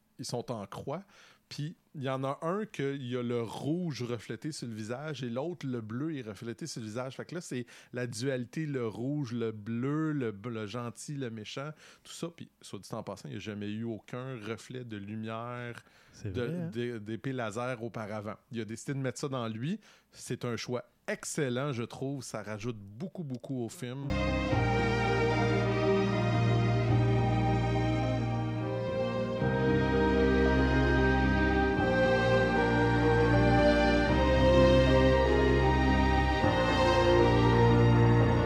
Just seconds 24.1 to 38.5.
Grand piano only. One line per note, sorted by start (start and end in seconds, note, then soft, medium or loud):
24.10 24.48 C2 soft
24.10 24.55 G2 soft
24.10 24.27 C4 soft
24.10 24.55 D#4 soft
24.10 24.55 D#5 soft
24.27 24.53 C4 soft
24.52 26.85 A#1 soft
24.79 25.20 A#2 soft
25.04 25.46 G3 soft
25.31 25.72 D#4 soft
25.56 25.97 D#5 soft
25.82 26.24 D#4 soft
26.08 26.51 G3 soft
26.34 26.78 A#2 soft
26.62 27.07 G3 soft
26.90 29.37 A#1 soft
27.18 27.63 A#2 soft
27.46 27.91 G3 soft
27.75 28.20 D#4 soft
28.03 28.49 D#5 soft
28.32 28.77 D#4 soft
28.61 29.04 G3 soft
28.88 29.31 A#2 soft
29.15 29.41 G3 soft
29.41 31.74 C2 soft
29.67 30.09 G2 soft
29.94 30.35 G3 soft
30.20 30.61 D#4 soft
30.46 30.87 D#5 soft
30.71 31.13 D#4 soft
30.97 31.40 G3 soft
31.24 31.67 G2 soft
31.51 31.78 G3 soft
31.78 34.06 A#1 medium
32.04 32.46 A#2 soft
32.30 32.71 G3 soft
32.57 32.98 D4 soft
32.81 33.23 A#4 soft
33.08 33.49 D4 soft
33.34 33.75 G3 soft
33.59 34.00 A#2 soft
33.84 34.10 G3 soft
34.09 36.38 C2 medium
34.35 34.76 G2 soft
34.61 35.02 G3 soft
34.87 35.27 D#4 soft
35.13 35.53 A#4 soft
35.38 35.79 D#4 soft
35.63 36.05 G3 soft
35.89 36.32 G2 soft
36.17 36.43 G3 soft
36.43 38.46 A#1 medium
36.69 37.09 F2 soft
36.94 37.34 A#3 soft
37.20 37.60 D4 medium
37.45 37.85 A#4 medium
37.70 38.10 D4 medium
37.95 38.35 A#3 medium
38.21 38.46 F2 soft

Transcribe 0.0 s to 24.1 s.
ils sont en croix. Puis il y en a un qu'il y a le rouge reflété sur le visage et l'autre, le bleu, est reflété sur le visage. Fait que là, c'est la dualité, le rouge, le bleu, le, le gentil, le méchant, tout ça. Puis, soit dit en passant, il n'y a jamais eu aucun reflet de lumière hein? d'épée laser auparavant. Il a décidé de mettre ça dans lui. C'est un choix excellent, je trouve. Ça rajoute beaucoup, beaucoup au film.